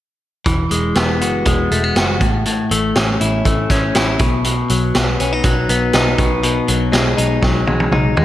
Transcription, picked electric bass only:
0.46 0.66 E1 medium
0.71 0.91 E1 medium
0.96 1.21 E1 medium
1.21 1.42 F#1 medium
1.46 1.66 E1 medium
1.71 1.91 E1 medium
1.96 2.21 F#1 medium
2.21 2.62 A1 medium
2.71 2.91 A1 medium
2.96 3.16 A1 medium
3.21 3.41 A1 medium
3.45 3.66 A1 medium
3.70 3.90 A1 medium
3.95 4.16 A1 medium
4.20 4.61 B1 medium
4.70 4.90 B1 medium
4.95 5.15 B1 medium
5.20 5.40 B1 medium
5.44 5.65 B1 medium
5.69 5.89 B1 medium
5.94 6.14 B1 medium
6.19 6.59 B1 medium
6.69 6.89 B1 medium
6.93 7.13 B1 medium
7.18 7.38 B1 medium
7.43 7.63 B1 medium
7.68 7.88 B1 medium
7.92 8.12 B1 medium
8.16 8.25 D#2 medium

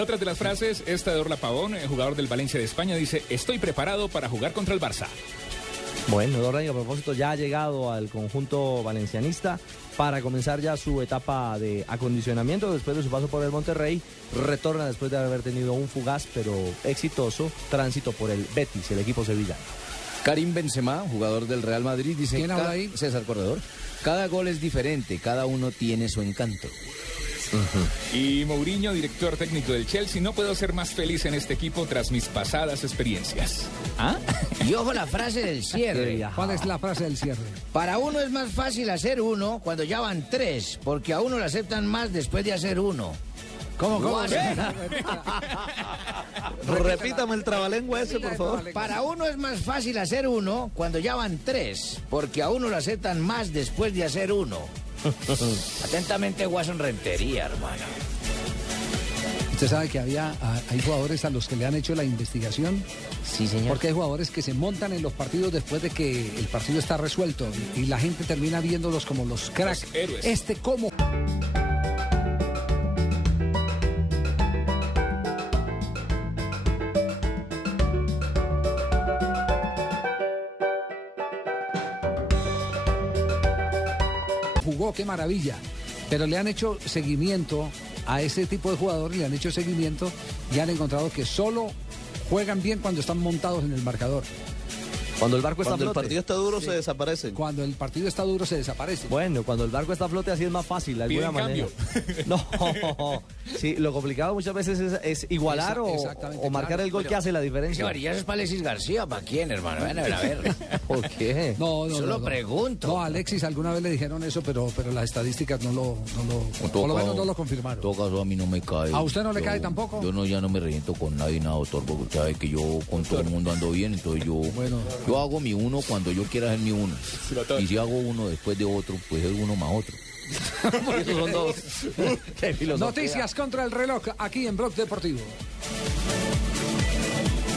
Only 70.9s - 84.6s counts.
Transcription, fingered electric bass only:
70.99 71.66 D2 loud
71.69 71.83 D2 medium
71.83 72.10 C2 medium
72.12 72.39 D2 loud
72.40 72.66 C2 medium
72.69 72.94 D2 medium
72.97 73.23 E2 medium
73.26 73.93 E2 loud
73.96 74.09 E2 medium
74.10 75.20 D2 medium
75.52 76.19 A1 loud
76.23 76.36 A1 medium
76.38 77.47 G1 medium
77.79 78.46 D2 loud
78.50 78.63 D2 loud
78.64 79.73 C2 medium
82.30 82.97 G1 loud
83.00 83.14 G1 loud
83.15 84.24 E1 loud
84.56 84.60 C2 loud

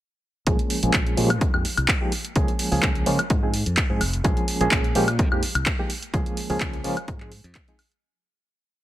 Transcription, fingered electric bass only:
0.47 0.57 A#1 medium
0.83 0.92 A#1 medium
1.18 1.41 A#2 medium
1.41 1.51 F2 medium
1.54 1.63 F2 medium
1.78 1.86 C2 medium
2.36 2.46 C#2 medium
2.72 2.81 C#2 medium
2.83 3.02 C#2 medium
3.06 3.17 C#3 medium
3.30 3.62 G#2 medium
3.66 3.75 F2 medium
3.90 3.99 G#2 loud
4.01 4.20 F1 loud
4.25 4.35 A#1 medium
4.61 4.70 A#1 loud
4.96 5.21 A#2 medium
5.19 5.29 F2 medium
5.32 5.41 F2 medium
5.55 5.64 C2 medium
6.14 6.24 C#2 loud
6.50 6.59 C#2 medium
6.61 6.80 C#2 medium
6.84 6.94 C#3 medium
7.08 7.40 G#2 medium
7.44 7.53 F2 loud

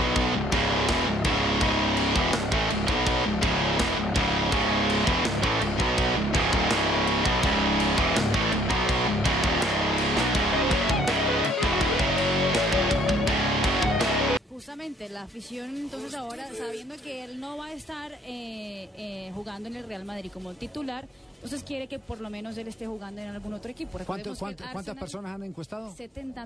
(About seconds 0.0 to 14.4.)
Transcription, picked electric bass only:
0.00 0.31 B1 loud
0.34 0.51 C#1 medium
0.52 0.86 C#1 loud
0.89 1.05 E1 loud
1.06 1.23 C#1 medium
1.25 1.59 C#1 medium
1.61 2.12 C#1 medium
2.16 2.32 E1 medium
2.33 2.50 C#1 medium
2.52 2.69 A1 medium
2.71 2.88 C#1 medium
2.89 3.22 B1 medium
3.26 3.42 C#1 medium
3.43 3.77 C#1 medium
3.79 3.96 E1 medium
3.97 4.14 C#1 medium
4.16 4.50 C#1 medium
4.52 5.02 C#1 loud
5.07 5.23 E1 medium
5.25 5.41 C#1 medium
5.43 5.60 A1 medium
5.60 5.77 C#1 medium
5.80 6.13 B1 medium
6.15 6.32 C#1 medium
6.35 6.51 C#1 medium
6.53 6.69 D#1 loud
6.71 7.21 C#1 loud
7.25 7.42 B1 loud
7.43 7.94 C#1 loud
7.98 8.15 E1 loud
8.16 8.33 C#1 medium
8.34 8.51 A1 medium
8.52 8.69 C#1 medium
8.71 9.04 B1 loud
9.07 9.24 C#1 medium
9.26 9.42 C#1 medium
9.44 9.60 D#1 loud
9.62 10.13 C#1 medium
10.16 10.33 B1 medium
10.35 10.69 C#1 loud
10.71 10.88 F#1 medium
10.89 11.06 C#1 medium
11.07 11.41 C#1 medium
11.43 muted picked electric bass stroke soft
11.63 11.97 E1 loud
11.99 12.50 F#1 medium
12.54 12.71 A1 loud
12.73 12.89 D#1 medium
12.91 13.08 C#1 medium
13.09 13.26 C#1 medium
13.27 13.61 C#1 loud
13.64 13.81 F#1 medium
13.82 13.99 C#1 medium
14.01 14.35 C#1 loud

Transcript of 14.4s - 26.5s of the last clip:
Justamente, la afición entonces ahora, sabiendo que él no va a estar eh, eh, jugando en el Real Madrid como titular, entonces quiere que por lo menos él esté jugando en algún otro equipo. ¿Cuánto- Recordemos que cuánto- el ¿Cuántas personas han encuestado? 70